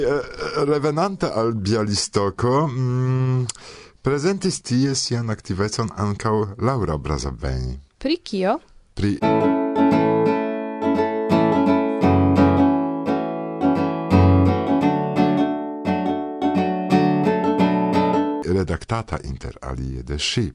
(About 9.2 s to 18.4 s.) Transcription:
9.20 A2 E3 A3 C#4 E4 A4
9.40 A3 C#4 E4 A4
9.76 A3 C#4 E4 A4
9.91 A2 E3 A3 C#4 E4 A4
10.26 A3 C#4 E4 A4
10.82 A3 C#4 E4 A4
10.95 A3 C#4 E4 A4
11.29 A2 E3 A3 C#4 E4 A4
11.52 A3 C#4 E4 A4
11.66 A3 C#4 E4 A4
12.01 F#2 C#3 E3 A3 C#4 F#4
12.36 F#2 C#3 E3 A3 C#4 F#4
12.57 E3 A3 C#4 F#4
13.06 E3 A3 C#4 F#4
13.61 E3 A3 C#4 F#4
13.75 E3 A3 C#4 F#4
14.10 F#2 C#3 E3 A3 C#4 F#4
14.45 E3 A3 C#4 F#4
14.67 E3 A3 C#4 F#4
14.81 D3 F#3 A3 D4 F#4
15.16 D3 F#3 A3 D4 F#4
15.37 A3 D4 F#4
15.85 F#3 A3 D4 F#4
16.06 A3 D4 F#4
16.42 A3 D4 F#4
16.55 F#3 A3 D4 F#4
16.90 D3 F#3 A3 D4 F#4
17.23 F#3 A3 D4 A4
17.44 A3 D4 A4
17.58 B2 F#3 A3 D4 A4
17.93 B2 F#3 A3 D4 A4
18.13 A3 D4 A4

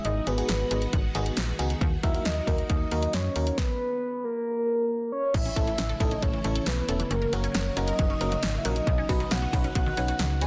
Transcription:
Already playing: G#3
0.05 G#1 D#3 B3 F#4 D#5, closed hi-hat
0.27 G#1 B3 D#4 F#4 G#4 B4, closed hi-hat
0.38 B3 D#4 F#4 G#4, closed hi-hat
0.49 G#1, snare, closed hi-hat
0.71 G#1 B3 D#4 F#4 G#4, closed hi-hat
0.82 closed hi-hat
0.93 G#1, kick, closed hi-hat
1.15 G#1 B3 D#4 F#4 G#4, closed hi-hat
1.26 closed hi-hat
1.37 A#1, snare, closed hi-hat
1.59 C#2 B3 D#4 F#4 G#4, closed hi-hat
1.70 closed hi-hat
1.81 D#2 F#3 A#3, kick, closed hi-hat
2.03 D#2 A#3 D#4 F#4 A#4 E5, kick, closed hi-hat
2.14 A#3 D#4 F#4 A#4, closed hi-hat
2.25 D#2 D#5, snare, closed hi-hat
2.47 D#2 A#3 D#4 F#4 A#4, kick, closed hi-hat
2.58 closed hi-hat
2.69 D#2 D#5, kick, closed hi-hat
2.91 D#2 A#3 D#4 F#4 A#4, closed hi-hat
3.03 closed hi-hat
3.13 F#2 C#5, snare, closed hi-hat
3.36 D#2 A#3 D#4 F#4 A#4, closed hi-hat
3.47 closed hi-hat
3.58 B4, kick, snare
4.24 A#4
5.12 C#5
5.34 A1 C#3 E3 A3 E4 E5, kick, closed hi-hat, crash
5.45 C#4
5.56 A1 A3 C#4 E4 A4 E5, kick, closed hi-hat
5.67 E3, closed hi-hat
5.78 A1 C#4, snare, closed hi-hat
5.89 A4
6.00 A1 E3 A3 C#4 E4 A4 D#5, kick, closed hi-hat
6.11 C#4, closed hi-hat
6.22 A1 A4 C#5, kick, closed hi-hat
6.33 E3
6.44 A1 A3 C#4 E4 A4, closed hi-hat
6.55 A4, closed hi-hat
6.66 B1 E3 B4, snare, closed hi-hat
6.88 E1 A3 C#4 E4 A4, closed hi-hat
7.00 E3, closed hi-hat
7.10 F#1 F#3 A#3 C#4 F#4 A#4, closed hi-hat
7.22 A#4
7.33 F#1 F#3 A#3 C#4 F#4 A#4 C#5, closed hi-hat
7.44 C#4, closed hi-hat
7.54 F#1 A#4, snare, closed hi-hat
7.77 F#1 A#3 C#4 F#4 A#4 D#5, closed hi-hat
7.88 A#4, closed hi-hat
7.99 F#1 F#3, kick, closed hi-hat
8.10 C#4
8.21 F#1 A#3 C#4 F#4 A#4, closed hi-hat
8.32 F#3, closed hi-hat
8.43 G#1 C#4, snare, closed hi-hat
8.58 E5
8.65 A#1 F#3 A#3 C#4 F#4 A#4 D#5, closed hi-hat
8.76 closed hi-hat
8.87 B1 D#3 B3 D#4, kick, closed hi-hat
8.98 C#4
9.09 B1 C#4 D#4 F#4 B4, kick, closed hi-hat
9.20 D#3, closed hi-hat
9.31 B1 C#4 F#5, snare, closed hi-hat
9.42 F#4
9.53 B1 D#3 C#4 D#4 F#4 B4, kick, closed hi-hat
9.64 C#4, closed hi-hat
9.75 B1 F#4 F#5, kick, closed hi-hat
9.86 D#3
9.97 B1 C#4 D#4 F#4 B4, closed hi-hat
10.08 F#4, closed hi-hat
10.19 C#2 D#3, snare, closed hi-hat
10.41 D#2 C#4 D#4 F#4 B4 G#5, closed hi-hat

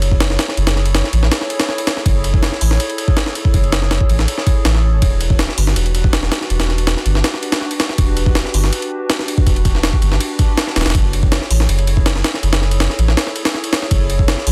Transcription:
Already playing: F#1 E4 G#4 A4 C#5
0.02 ride
0.11 kick
0.20 snare, ride
0.30 snare
0.39 snare, ride
0.48 snare
0.57 F#1, ride
0.67 snare, ride
0.76 snare
0.85 ride
0.95 snare, ride
1.04 snare
1.13 A1 E4 G#4 A4 C#5, ride
1.23 snare
1.32 snare, ride
1.41 snare
1.50 ride
1.60 snare, ride
1.69 snare
1.78 ride
1.87 snare, ride
1.97 snare
2.06 F#1, kick, ride
2.24 ride
2.34 kick
2.43 snare, ride
2.52 snare
2.61 A1 E4 G#4 A4 C#5, open hi-hat
2.71 snare
2.80 ride
2.90 ride
2.98 ride
3.08 kick
3.17 snare, ride
3.26 snare
3.35 ride
3.45 kick
3.54 F#1, kick, ride
3.64 ride
3.72 snare, ride
3.82 snare
3.91 snare, ride
4.01 kick
4.09 A1 E4 G#4 A4 C#5, ride
4.19 snare
4.28 ride
4.38 snare
4.47 kick, ride
4.65 A1, snare, ride
4.75 snare
4.93 G#1
5.02 E1, kick, ride
5.21 ride
5.30 kick
5.39 snare, ride
5.49 snare
5.57 G1 D4 F#4 G4 B4, open hi-hat
5.67 snare
5.76 E1, ride
5.86 ride
5.95 ride
6.04 kick
6.13 snare, ride
6.23 snare
6.32 snare, ride
6.41 snare
6.50 E1, ride
6.60 snare, ride
6.69 snare
6.78 ride
6.87 snare, ride
6.97 snare
7.05 G1 D4 F#4 G4 B4, ride
7.15 snare
7.24 snare, ride
7.34 snare
7.43 ride
7.52 snare, ride
7.61 snare
7.71 ride
7.80 snare, ride
7.89 snare
7.98 E1, kick, ride
8.17 ride
8.26 kick
8.35 snare, ride
8.45 snare
8.54 G1 D4 F#4 G4 B4, open hi-hat
8.64 snare
8.73 ride
8.82 ride
9.10 snare, ride
9.19 snare
9.28 ride
9.38 kick
9.47 E1, kick, ride
9.56 ride
9.65 kick, ride
9.75 snare
9.83 snare, ride
9.93 kick
10.02 G1, ride
10.12 snare
10.21 ride
10.39 kick, ride
10.58 snare, ride
10.67 snare
10.76 D1, snare, ride
10.81 snare, ride
10.86 E1, snare, ride
10.90 snare, ride
10.95 F#1, kick, ride
11.13 ride
11.23 kick
11.32 snare, ride
11.42 snare
11.50 A1 E4 G#4 A4 C#5, open hi-hat
11.60 snare
11.69 F#1, ride
11.79 ride
11.87 ride
11.97 kick
12.06 snare, ride
12.16 snare
12.24 snare, ride
12.34 snare
12.43 F#1, ride
12.53 snare, ride
12.62 snare
12.71 ride
12.80 snare, ride
12.90 snare
12.98 A1 E4 G#4 A4 C#5, ride
13.08 snare
13.17 snare, ride
13.27 snare
13.36 ride
13.45 snare, ride
13.54 snare
13.64 ride
13.73 snare, ride
13.82 snare
13.91 F#1, kick, ride
14.10 ride
14.19 kick
14.28 snare, ride
14.38 snare
14.46 A1 E4 G#4 A4 C#5, open hi-hat

